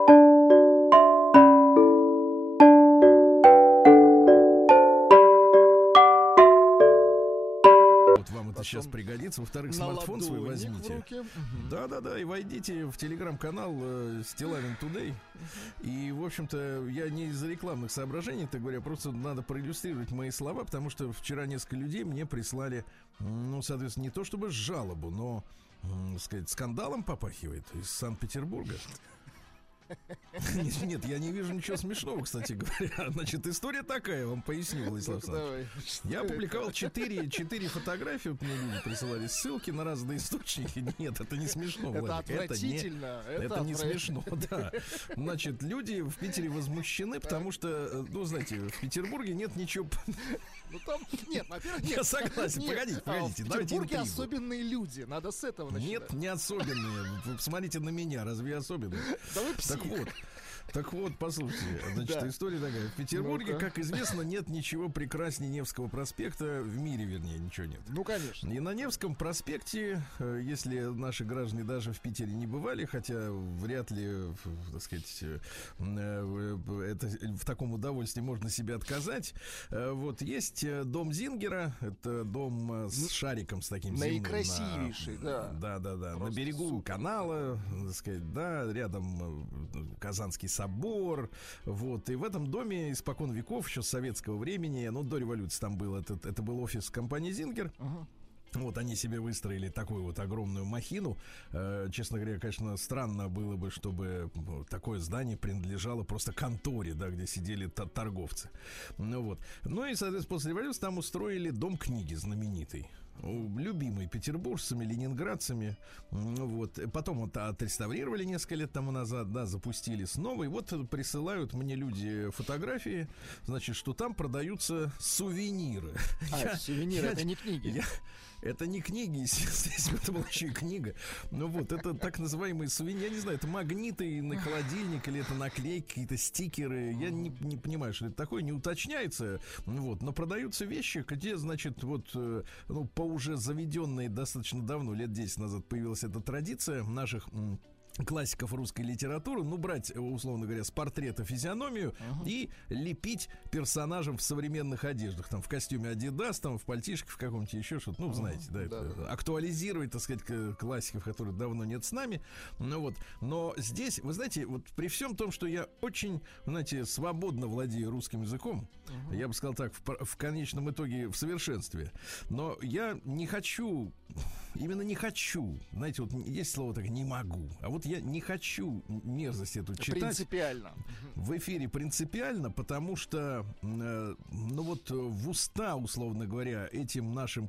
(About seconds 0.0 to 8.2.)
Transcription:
0.08 D4 D5 A5
0.50 F#4 D5
0.92 E5 C6
1.34 C#4 D5 B5
1.76 E4 A4
2.60 D4 D5 A5
3.02 F#4 D5
3.44 B4 G5
3.85 D4 A4 F#5
4.27 F#4 D5
4.69 C5 A5
5.11 G4 D5 B5
5.53 G4 D5
5.95 F#5 D6
6.37 F#4 E5 C6
6.80 A4 D5
7.64 G4 D5 B5
8.07 G4 B4

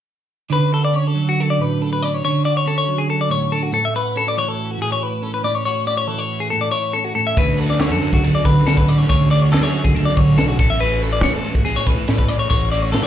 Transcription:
0.50 D3 C#4 B4
0.74 F#4 A4
0.85 D5
0.93 C#4 C#5
1.07 A4
1.15 F#3
1.29 F#4
1.40 A4
1.50 D5
1.59 A2 B4
1.82 D4 A4
1.93 B4
2.03 C#4 D5
2.14 C#5
2.24 D3 C#4 C#5
2.45 F#4 D5
2.57 C#5
2.66 C#4 A4
2.78 C#5
2.88 F#3
2.98 G#4
3.10 A4
3.21 D5
3.29 A2 C#5
3.52 D4 A4
3.63 F#4
3.72 A2 C#4 A4
3.85 E5
3.96 F#4 B4
4.16 C#4 A4
4.28 D5
4.37 E3 C#5
4.48 A4
4.71 F#4
4.78 A2 G#4
4.92 C#5
5.02 E4 B4
5.22 C#4 A4
5.34 B4
5.44 A2 C#4 D5
5.55 C#5
5.65 F#4 C#5
5.87 C#4 D5
5.97 C#5
6.07 E3 A4
6.18 C#5
6.40 G#4
6.50 A2 A4
6.61 D5
6.71 E4 C#5
6.93 C#4 A4
7.04 F#4
7.15 A2 C#4 A4
7.27 E5
7.36 D2 D3 C#4 B4, kick, ride
7.58 F#4 A4, ride
7.70 D5, snare
7.79 D3 C#4 C#5, snare, ride
7.90 F#2 A4
8.01 F#3, ride
8.12 D3 F#4, kick, snare
8.22 D2 A4, ride
8.35 D5
8.45 A2 D3 B4, kick, ride
8.65 D3 D4 A4, snare, ride
8.77 B4, kick
8.88 C#4 D5, ride
8.98 C#5, snare
9.09 D2 D3 C#4 C#5, kick, ride
9.31 F#4 D5, ride
9.42 C#5
9.52 D3 C#4 A4, snare, ride
9.62 F#2 C#5, snare
9.72 F#3, ride
9.84 D3 G#4, kick
9.94 D2 A4, ride
10.05 D5, snare
10.15 A2 D3 C#5, kick, ride
10.36 B1 D4 A4, snare, ride
10.48 F#4, snare
10.57 A1 A2 C#4 A4, kick, ride
10.70 E5
10.80 F#4 B4, ride
11.02 C#4 A4, ride
11.13 D5
11.21 A2 E3 C#5, snare, ride
11.33 C#2 A4
11.44 ride
11.55 A2 F#4, kick
11.65 A1 A2 G#4, ride
11.76 C#5, snare
11.86 A2 C#4 B4, kick, snare, ride
11.97 E4
12.08 A2 C#4 A4, snare, ride
12.18 B4, kick
12.28 A2 C#4 D5, ride
12.39 C#5
12.50 A1 F#4 C#5, kick, ride
12.72 C#4 D5, ride
12.82 C#5
12.91 A2 E3 A4, snare, ride
13.03 C#5

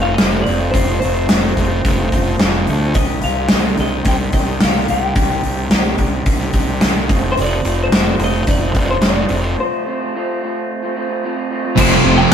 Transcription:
Already playing: F1 F2
0.02 F3 A3 C4 F4 F5
0.15 F2 C3 F3 A3 C4 F4 D#5, snare, open hi-hat
0.20 F1
0.30 F3 A3 C4 F4
0.42 F3 A3 C4 D5
0.46 F1 F4, open hi-hat
0.59 F3 A3 C4 F4
0.71 F1 F2 C3 F3 A3 C4 F4 C5, kick, open hi-hat
1.00 F1 F3 A3 C4 F4 C5, open hi-hat
1.15 F3 A3 C4 F4
1.29 F1 F2 C3 F3 A3 C4 F4, snare, open hi-hat
1.57 F1 F3 A3 C4 F4, kick, open hi-hat
1.85 F1, kick, open hi-hat
2.00 F3 A3 C4 F4
2.12 F1 F3 A3 C4 F4, kick, open hi-hat
2.28 F3 A3 C4 F4
2.40 F1 F2 C3 F3 A3, snare, open hi-hat
2.44 C4 F4
2.55 F3 A3 C4 F4
2.67 D2 F3 A3, open hi-hat
2.72 C4 F4
2.84 F3 A3 C4 F4
2.94 C2 C3 D#3 G3 D#5, kick, open hi-hat
2.99 D4 G4
3.22 C2 D#3 G3 D4 F5, open hi-hat
3.26 G4
3.37 G3 D4 G4
3.49 C2 C3 D#3 G3 D4 D#5, snare, open hi-hat
3.53 G4
3.77 C2 D#3 G3 D4 G4 D#5, open hi-hat
4.05 C2 G5, kick, open hi-hat
4.20 G3 D4 G4
4.33 C2 D#3 G3 D4 G4 D#5, kick, open hi-hat
4.47 G3 D4 G4
4.60 C2 C3 D#3 G3 D4 G4 F5, snare, open hi-hat
4.75 G3 D4 G4
4.88 C2 D#3 G3 D4 G4 G5, open hi-hat
5.01 G3 D4 G4
5.14 C2 C3 D#3 G3 D4 G4, kick, open hi-hat
5.43 C2 D#3 G3 D4 G4, open hi-hat
5.57 G3 D4 G4
5.71 C2 C3 D#3 G3 D4 G4, snare, open hi-hat
5.98 C2 D#3 G3 D4 G4, kick, open hi-hat
6.26 C2, kick, open hi-hat
6.40 G3 D4 G4
6.53 C2 D#3 G3 D4 G4, kick, open hi-hat
6.68 G3 D4 G4
6.81 C2 C3 D#3 G3 D4 G4, snare, open hi-hat
6.96 G3 D4 G4
7.09 F1 F2 C3 F3 A3 C4 F4, kick, open hi-hat
7.24 F3 A3 C4 F4
7.32 C5
7.37 F1 F2 C3 F3 A3 C4 F4, open hi-hat
7.41 D5
7.64 F1 F3 A3 C4 F4, open hi-hat
7.77 F3 A3 C4 F4
7.84 C5
7.90 F1 F2 C3 F3 A3 C4 F4, snare, open hi-hat
8.19 F1 F3 A3 C4 F4, open hi-hat
8.24 D#5
8.47 F1 D5, kick, open hi-hat
8.61 F3 A3 C4 F4
8.75 F1 F3 A3 C4 F4, kick, open hi-hat
8.88 F3 A3 C4 F4 C5
9.01 F1 F2 C3 F3 A3 C4 F4 D5, snare, open hi-hat
9.16 F3 A3 C4 F4
9.29 F1 F3 A3 C4 F4, open hi-hat
9.44 F3 A3 C4 F4 C5
9.57 F2 C3 F3 A3 C4 F4 C5
9.85 F3 A3 C4 F4
10.01 F3 A3 C4 F4
10.14 F2 C3 F3 A3 C4 F4
10.41 F3 A3 C4 F4
10.82 F3 A3 C4 F4
10.95 F3 A3 C4 F4
11.09 F3 A3 C4 F4
11.23 F2 C3 F3 A3 C4 F4
11.36 F3 A3 C4 F4
11.50 F3 A3 C4 F4
11.63 F3 A3 C4 F4
11.76 F1 F2 C3 F3 A3 C4, kick, crash
11.80 C4 C5
11.91 snare
12.04 F1 C3 F3 A3 C4
12.17 F3 A3 C4 G4 G5

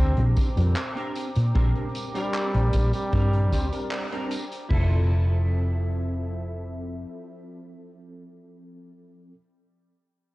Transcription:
Already playing: D2 C4 D4 G4 A#4 C5 G5 A#5 D6
0.17 A#1, closed hi-hat
0.37 kick, closed hi-hat, tambourine
0.56 F2 G3 C4 D4 A#4, closed hi-hat, tambourine
0.76 clap, closed hi-hat, tambourine
0.96 C4 D4 G4 A#4, closed hi-hat
1.15 closed hi-hat, tambourine
1.35 A#2, closed hi-hat, tambourine
1.54 A#1 G3 C4 D4 G4 A#4, kick, closed hi-hat, tambourine
1.75 closed hi-hat
1.95 closed hi-hat, tambourine
2.14 G3 C4 D4 G4 A#4, closed hi-hat, tambourine
2.33 clap, closed hi-hat, tambourine
2.53 A#1 G3 C4 D4 A#4, closed hi-hat
2.73 A#1, muted clean electric guitar stroke, kick, closed hi-hat, tambourine
2.93 G3, closed hi-hat, tambourine
3.12 G2 C4 D4 G4 A#4, kick, closed hi-hat, tambourine
3.33 closed hi-hat
3.52 D2 G3 C4 D4 C5, kick, closed hi-hat, tambourine
3.72 G3 C4 D4 A#4, closed hi-hat, tambourine
3.91 clap, closed hi-hat, tambourine
4.11 G3 C4 D4 G4 A#4, closed hi-hat
4.31 closed hi-hat, tambourine
4.52 closed hi-hat, tambourine
4.69 F1 F3 C4 E4 F4 A4 E5, kick, crash
4.73 A4

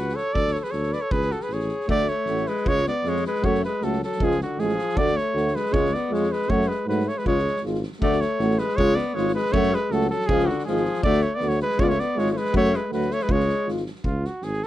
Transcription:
Already playing: C#2 F#4 B4
0.08 snare
0.15 A4 C#5, snare
0.34 D2 A4 D5, kick
0.47 snare
0.52 A4 C#5, snare
0.59 A4 B4 C#5
0.64 G#4, snare
0.71 D2 A4 C#5, snare
0.83 snare
0.92 B4 D5, snare
1.01 A4 C#5
1.11 C#2 G#4 B4, kick
1.21 snare
1.30 F#4 A4, snare
1.40 G#4 B4, snare
1.49 A1 G#4, snare
1.53 C#5
1.59 snare
1.68 snare
1.80 snare
1.88 D2 A3 F#4 D5, kick
1.97 snare
2.07 A3 C#5, snare
2.25 A1 A3 F#4, snare
2.36 snare
2.46 G#3 B4, snare
2.56 snare
2.65 C#2 G#3 F4 C#5, kick
2.77 snare
2.85 B3 D5, snare
3.04 F2 G#3 F4, snare
3.09 C#5
3.16 snare
3.24 G#3 B4, snare
3.35 snare
3.43 F#2 A3 F#4 C#5, kick
3.47 A3
3.54 snare
3.63 G#3 B4, snare
3.81 C#2 A3 F#4 A4, snare
3.85 F#3
3.92 snare
4.03 F#3 A4, snare
4.12 snare
4.19 C#2 F3 G#3 F4, kick
4.24 G#4
4.31 snare
4.41 D3 F#4, snare
4.57 A1 F3 G#3 F4 G#4, snare
4.68 snare
4.78 snare
4.89 snare
4.95 D2 A3 F#4 D5, kick
5.00 A3
5.06 snare
5.16 A3 C#5, snare
5.34 D2 A3 F#4, snare
5.47 snare
5.55 G#3 B4, snare
5.65 snare
5.71 C#2 G#3 F4 C#5, kick
5.85 snare
5.93 B3 D5, snare
6.10 F2 G#3 F4
6.14 C#5, snare
6.23 snare
6.32 G#3 B4, snare
6.42 snare
6.47 F#2 A3 F#4 C#5, kick
6.61 snare
6.68 G#3 B4, snare
6.86 G#2 F#3 A3 F#4 B4, snare
7.00 snare
7.06 A3 C#5, snare
7.16 G#3 B4, snare
7.25 C#2 G#3 F4 C#5, kick
7.38 snare
7.47 snare
7.56 snare
7.63 G#1 G#3 F4, snare
7.74 snare
7.83 snare
7.92 snare
8.01 D2 A3 F#4 D5, kick
8.12 snare
8.20 A3 C#5, snare
8.39 A1 A3 F#4, snare
8.50 snare
8.58 G#3 B4, snare
8.68 snare
8.76 C#2 G#3 F4 C#5, kick
8.88 snare
8.95 B3 D5, snare
9.14 G#1 G#3 F4 C#5, snare
9.28 snare
9.34 G#3 B4, snare
9.45 snare
9.52 F#2 A3 F#4 C#5, kick
9.63 snare
9.72 G#3 B4, snare
9.90 C#2 F#3 A3 F#4 A4, snare
10.00 snare
10.09 F#3 A4, snare
10.20 snare
10.27 C#2 F3 G#3 F4 G#4, kick
10.39 snare
10.46 D3 F#4, snare
10.58 snare
10.65 G#1 F3 G#3 F4 G#4, snare
10.76 snare
10.85 snare
10.94 snare
11.02 D2 A3 F#4 D5, kick
11.13 snare
11.20 A3 C#5, snare
11.35 B3 D5
11.40 D2 A3 F#4, snare
11.48 A3 C#5, snare
11.59 G#3 B4, snare
11.69 snare
11.78 C#2 G#3 F4 C#5, kick
11.83 B3 D5
11.89 A3 C#5, snare
11.99 B3 D5, snare
12.16 G#1 G#3 F4 C#5, snare
12.26 snare
12.31 A3 C#5
12.36 G#3 B4, snare
12.45 snare
12.52 F#2 A3 F#4, kick
12.57 C#5
12.64 snare
12.73 G#3 B4, snare
12.90 D2 F#3 A3 F#4 B4, snare
13.01 snare
13.10 A3 C#5, snare
13.19 G#3 B4, snare
13.28 C#2 G#3 F4, kick
13.32 G#3 C#5
13.39 snare
13.48 snare
13.65 G#1 G#3 F4, snare
13.76 snare
13.86 snare
13.95 snare
14.04 C#2 F4, kick
14.24 F#4, snare
14.42 G#1 G#4, snare
14.53 snare
14.62 A4, snare

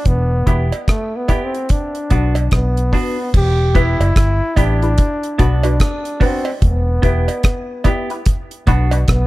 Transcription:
0.05 E1 B3, kick, closed hi-hat
0.46 E1 B3 E4 G4 B4, kick, closed hi-hat
0.72 closed hi-hat, cowbell
0.88 A3, kick, cross-stick, closed hi-hat
1.16 B3
1.28 B3 E4 G4 B4, kick, closed hi-hat, cowbell
1.45 C4
1.54 closed hi-hat
1.69 D4, kick, closed hi-hat
1.95 closed hi-hat
2.10 B1 B3 D4 F#4 B4, kick, closed hi-hat
2.35 closed hi-hat, cowbell
2.51 B1 B3, kick, cross-stick, closed hi-hat
2.77 closed hi-hat
2.92 B3 D4 F#4 B4, kick, open hi-hat
3.34 E1 G4, kick, crash
3.75 B3 E4 G4 B4, kick, closed hi-hat
4.00 F#1, closed hi-hat, cowbell
4.16 G1, kick, cross-stick, closed hi-hat
4.56 A1 B3 D4 E4 G4 B4, kick, closed hi-hat, cowbell
4.82 E4 G4 B4, closed hi-hat
4.98 kick, closed hi-hat
5.23 closed hi-hat
5.38 B1 B3 D4 F#4 B4, kick, closed hi-hat
5.63 D4 F#4 B4, closed hi-hat, cowbell
5.80 kick, cross-stick, closed hi-hat
6.05 closed hi-hat
6.20 B3 C4 D4 F#4 B4, kick, open hi-hat
6.45 cowbell
6.62 E1 B3, kick, closed hi-hat
7.02 E1 B3 E4 G4 B4, kick, closed hi-hat
7.28 closed hi-hat, cowbell
7.43 kick, cross-stick, closed hi-hat
7.84 B3 E4 G4 B4, kick, closed hi-hat, cowbell
8.10 E4 G4 B4, closed hi-hat
8.26 kick, closed hi-hat
8.51 closed hi-hat
8.67 B1 B3 D4 F#4 B4, kick, closed hi-hat
8.91 D4 F#4 B4, closed hi-hat, cowbell
9.08 B1 B3, kick, cross-stick, closed hi-hat

